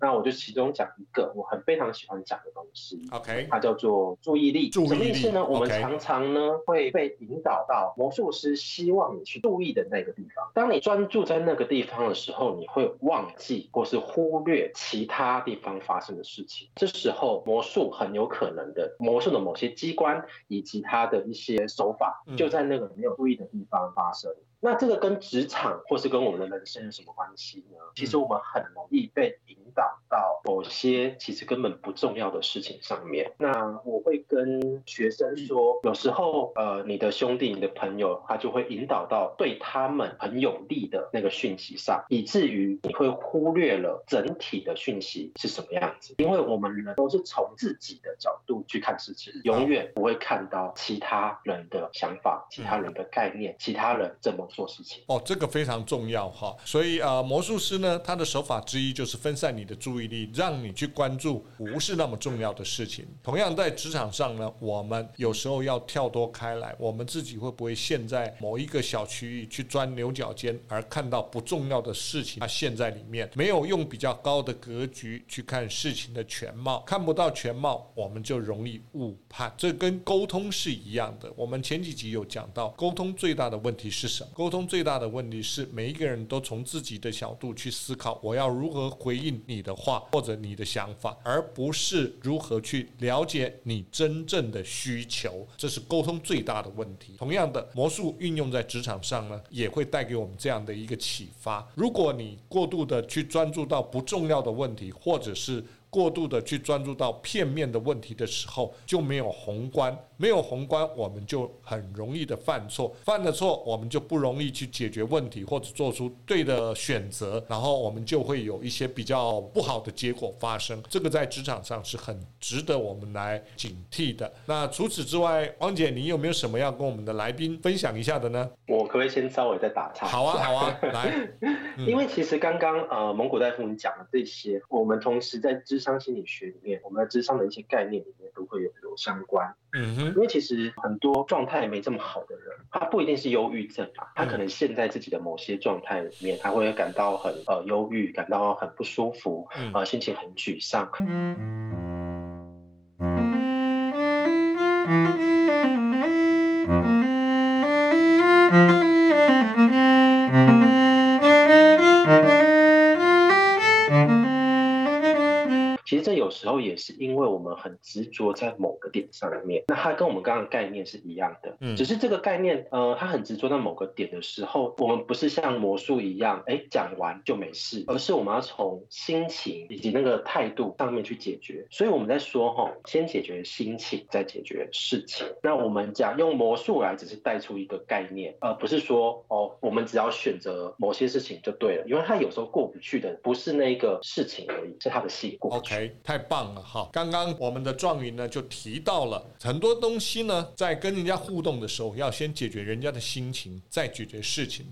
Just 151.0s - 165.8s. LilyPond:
\new Staff \with { instrumentName = "Cello" } { \time 3/4 \key f \major \tempo 4 = 99 f8 a,8 f,4 r4 | f,16 bes16 c'4 d'8 e'8 f'8 | e16 f'16 e'8 d'16 c'16 bes16 c'16 e'4 | f,16 bes16 c'4 d'8 e'8 f'8 |
f16 f'16 e'8 d'16 c'16 a16 bes16 c'4 | \key c \dorian c16 bes16 c'4 d'8 ees'8 f'8 | ees16 d'16 ees'4 f'8 g'8 a'8 | d16 bes16 c'4 d'16 ees'16 d'8 c'8 | }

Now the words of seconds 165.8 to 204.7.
其实这有时候也是因为我们很执着在某个点上面。那他跟我们刚刚的概念是一样的，嗯只是这个概念，呃，他很执着在某个点的时候，我们不是像魔术一样，哎，讲完就没事，而是我们要从心情以及那个态度上面去解决。所以我们在说哈，先解决心情，在解。决事情，那我们讲用魔术来，只是带出一个概念，而不是说哦，我们只要选择某些事情就对了，因为他有时候过不去的不是那个事情而已，是他的戏过不去。OK，太棒了哈！刚刚我们的壮云呢就提到了很多东西呢，在跟人家互动的时候，要先解决人家的心情，再解决事情。